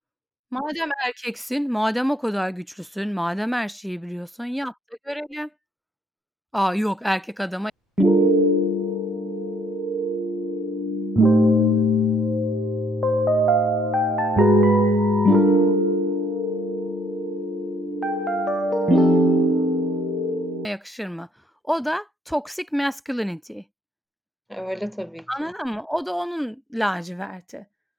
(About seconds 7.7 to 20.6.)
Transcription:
7.98 11.14 G3 medium
7.98 11.16 D4 medium
8.03 11.17 F4 medium
8.03 11.18 A4 medium
8.07 11.19 A#4 medium
11.16 14.33 A2 medium
11.16 14.34 A3 medium
11.21 14.35 D#4 medium
11.21 14.36 G4 medium
11.25 13.02 C5 medium
13.03 13.26 C5 medium
13.27 13.47 D#5 medium
13.48 13.90 F5 medium
13.94 14.16 G5 medium
14.18 14.38 A5 medium
14.36 15.28 G#2 medium
14.36 15.29 G#3 medium
14.36 15.30 F#4 medium
14.36 15.30 G#4 medium
14.36 14.62 A#5 medium
14.41 15.31 B4 medium
14.63 15.26 B5 medium
15.25 18.87 G3 medium
15.25 18.88 D4 medium
15.30 18.90 F4 medium
15.30 18.00 A4 medium
15.35 18.01 A#4 medium
18.02 18.26 G5 medium
18.27 18.47 F5 medium
18.47 18.71 D5 medium
18.72 19.16 A#4 medium
18.88 20.65 F3 medium
18.88 20.65 C4 medium
18.93 20.65 D#4 medium
18.93 20.65 G4 medium
18.98 20.65 A4 medium

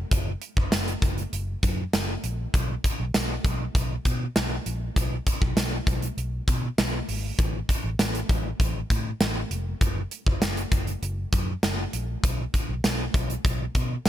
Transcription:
0.11 0.33 F#1 loud
0.11 kick loud
0.11 closed hi-hat medium
0.42 closed hi-hat medium
0.57 0.68 F#1 loud
0.57 kick loud
0.72 0.94 F#1 loud
0.72 snare loud
0.72 closed hi-hat loud
0.72 tambourine medium
0.88 closed hi-hat medium
1.02 1.24 F#1 medium
1.02 kick loud
1.02 closed hi-hat medium
1.18 closed hi-hat medium
1.33 1.54 F#1 loud
1.33 closed hi-hat medium
1.63 1.85 F#2 loud
1.63 kick medium
1.63 closed hi-hat medium
1.93 2.15 F#1 loud
1.93 snare loud
1.93 closed hi-hat medium
1.93 tambourine medium
2.24 2.46 A#1 loud
2.24 closed hi-hat medium
2.54 2.76 B1 loud
2.54 kick loud
2.54 closed hi-hat medium
2.84 kick medium
2.84 closed hi-hat medium
3.00 3.10 B1 medium
3.14 3.36 B1 loud
3.14 snare loud
3.14 closed hi-hat loud
3.14 tambourine medium
3.45 3.66 B1 loud
3.45 kick loud
3.45 closed hi-hat medium
3.75 3.97 B1 loud
3.75 kick loud
3.75 closed hi-hat medium
4.05 4.27 B2 loud
4.05 kick medium
4.05 closed hi-hat medium
4.36 4.58 B1 loud
4.36 snare loud
4.36 closed hi-hat medium
4.36 tambourine medium
4.66 4.88 A#1 medium
4.66 closed hi-hat medium
4.96 5.18 B1 loud
4.96 kick loud
4.96 closed hi-hat medium
5.27 kick medium
5.27 closed hi-hat medium
5.42 5.53 B1 loud
5.42 kick loud
5.57 5.79 B1 loud
5.57 snare loud
5.57 closed hi-hat loud
5.57 tambourine medium
5.87 6.09 B1 loud
5.87 kick loud
5.87 closed hi-hat medium
6.02 closed hi-hat medium
6.17 6.39 B1 loud
6.17 closed hi-hat medium
6.48 6.70 B2 medium
6.48 kick medium
6.48 closed hi-hat medium
6.78 7.00 B1 loud
6.78 snare loud
6.78 closed hi-hat medium
6.78 tambourine medium
7.08 7.30 G#1 loud
7.08 open hi-hat medium
7.39 7.61 A1 loud
7.39 kick loud
7.39 closed hi-hat medium
7.69 kick medium
7.69 closed hi-hat medium
7.84 7.95 A1 loud
7.99 8.21 A1 loud
7.99 snare loud
7.99 closed hi-hat loud
7.99 tambourine medium
8.15 closed hi-hat medium
8.29 8.51 A1 loud
8.29 kick loud
8.29 closed hi-hat medium
8.60 8.82 A1 loud
8.60 kick loud
8.60 closed hi-hat medium
8.90 9.12 A2 medium
8.90 kick medium
8.90 closed hi-hat medium
9.20 9.42 A1 loud
9.20 snare loud
9.20 closed hi-hat medium
9.20 tambourine medium
9.51 9.73 F1 medium
9.51 closed hi-hat medium
9.81 10.03 F#1 loud
9.81 kick loud
9.81 closed hi-hat medium
10.11 closed hi-hat medium
10.27 10.38 F#1 medium
10.27 kick loud
10.42 10.64 F#1 loud
10.42 snare loud
10.42 closed hi-hat loud
10.42 tambourine medium
10.57 closed hi-hat medium
10.72 10.94 F#1 loud
10.72 kick loud
10.72 closed hi-hat medium
10.87 closed hi-hat soft
11.02 11.24 F#1 loud
11.02 closed hi-hat medium
11.33 11.55 F#2 loud
11.33 kick medium
11.33 closed hi-hat medium
11.63 11.85 F#1 loud
11.63 snare loud
11.63 closed hi-hat medium
11.63 tambourine medium
11.93 12.15 A#1 loud
11.93 closed hi-hat medium
12.24 12.45 B1 loud
12.24 kick loud
12.24 closed hi-hat medium
12.54 kick medium
12.54 closed hi-hat medium
12.69 12.80 B1 medium
12.84 13.06 B1 loud
12.84 snare loud
12.84 closed hi-hat loud
12.84 tambourine medium
13.14 13.36 B1 loud
13.14 kick loud
13.14 closed hi-hat medium
13.30 closed hi-hat soft
13.45 13.67 B1 loud
13.45 kick loud
13.45 closed hi-hat medium
13.75 13.97 B2 loud
13.75 kick medium
13.75 closed hi-hat medium
14.05 14.09 B1 medium
14.05 snare loud
14.05 closed hi-hat medium
14.05 tambourine medium

